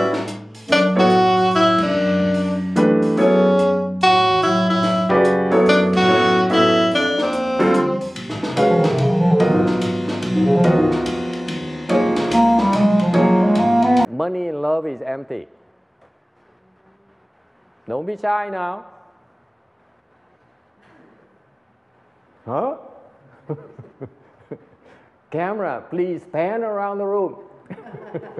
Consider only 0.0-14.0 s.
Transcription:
Already playing: A2 C#4 E4 F#4 B4 D5
0.13 snare
0.28 closed hi-hat
0.55 open hi-hat
0.68 F#2, open hi-hat
0.72 D4
0.95 A2 F#3 B3 E4 A4 C#5
0.99 F#4
1.10 closed hi-hat
1.37 open hi-hat
1.51 A2, open hi-hat
1.55 E4
1.78 F#2, kick, crash
1.83 D4
1.93 F#2
2.20 kick
2.34 open hi-hat
2.76 E3 A3 D4 G4 B4, closed hi-hat
3.02 muted upright bass stroke, open hi-hat
3.17 E2 F#2 F#3 B3 C#4 E4 A4 C#5, open hi-hat
3.59 closed hi-hat
3.99 A2, open hi-hat
4.03 F#4
4.15 A2
4.28 E2
4.41 F#2 A2 E4, open hi-hat
4.68 A2 E4
4.83 snare, open hi-hat
5.09 C#3 F#4 G4 B4 D5, kick
5.25 closed hi-hat
5.51 F#3 B3 E4 A4 C#5, muted upright bass stroke, open hi-hat
5.66 F#2 D4, open hi-hat
5.93 A2 F#4, kick, crash
6.08 F#3 B3 E4 A4 C#5
6.49 A2 F#3 B3 E4 A4 E5, open hi-hat
6.91 F2 D4, open hi-hat
7.18 D#2, snare
7.23 C4
7.33 closed hi-hat
7.59 D3 G3 C4 F4 A4, open hi-hat
7.74 closed hi-hat
8.01 muted upright bass stroke, open hi-hat
8.15 A#1, ride
8.29 G#1, snare
8.43 F1, snare
8.56 C#2 G#3 C#4 F#4 B4 F5, hi-hat pedal, ride
8.70 A#1 F3
8.78 D#3
8.84 G#1, snare, ride
8.90 C3
8.98 B1 C#3, ride
9.10 D#3
9.20 F3
9.31 D3
9.39 A#1 D#3 F#3 B3 F4 A#4 D#5, ride
9.52 G#2
9.66 snare
9.80 G#1, hi-hat pedal, ride
10.08 snare
10.22 B1, ride
10.35 G#2
10.44 C#3
10.56 F3
10.64 C#2 D#3 B3 F4 F#4 A#4 D#5, ride
10.77 G#2
10.91 snare
11.06 F2, hi-hat pedal, ride
11.33 ride
11.47 D#2, ride
11.89 F2 F3 A#3 D#4 G#4 C#5, ride
12.03 C#2
12.16 A#1, snare, ride
12.30 C#2 A#3, hi-hat pedal, ride
12.58 G3, snare
12.72 B1 G#3, hi-hat pedal, ride
12.99 F3, ride
13.13 A#1 F3 A#3 D#4 G#4 C#5, ride
13.18 F#3
13.43 G#3
13.55 G#1, hi-hat pedal, ride
13.59 A#3
13.82 B3, ride
13.97 C#2 A#3, ride

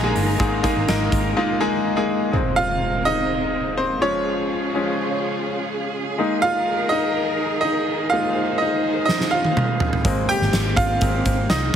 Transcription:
Already playing: A#1 G#2 D#3 G#3 A#3 D#4 G4 G#4 A#4 G#5 A#5
0.03 G#3 A#3 D#4 G#4
0.16 G1, open hi-hat
0.39 G#1 G#2 D#3 G#3 A#3 D#4 G#4, kick, closed hi-hat
0.63 G#3 A#3 D#4 G#4, kick, closed hi-hat
0.76 G#1
0.88 G#1 G#3 A#3 D#4 A#4, snare, closed hi-hat
1.12 G#1, kick, closed hi-hat
1.36 G#3 A#3 D#4 F4
1.60 G#3 A#3 D#4 G#4
1.96 G#3 A#3 D#4 G#4
2.32 G#3 A#3 C4, impact
2.56 F4 F5
3.05 D#4 D#5
3.77 C4 C5
4.01 C#3 F3 G#3 C#4 F4 G#4 C#5
4.74 F3 G#3 C#4
6.18 D#3 G#3 A#3 D#4 A#4
6.42 F4 F5
6.89 D#4 D#5
7.61 D#4 D#5
8.10 G#3 A#3 D#4 F4 C5 F5
8.58 D#4 D#5
9.05 D#4 D#5, snare
9.21 snare
9.31 F4 F5
9.45 high tom
9.57 mid tom
9.80 floor tom
9.93 floor tom
10.05 G#1 G#3 A#3 C4, kick, closed hi-hat
10.29 G4 G5, closed hi-hat
10.42 G#1, snare
10.53 G#1, snare, closed hi-hat
10.76 G#1 F4 F5, kick, closed hi-hat
11.01 G#1 G#3 A#3 C4, kick, closed hi-hat
11.26 G#1, kick, closed hi-hat
11.49 C2 D#4 D#5, snare, closed hi-hat

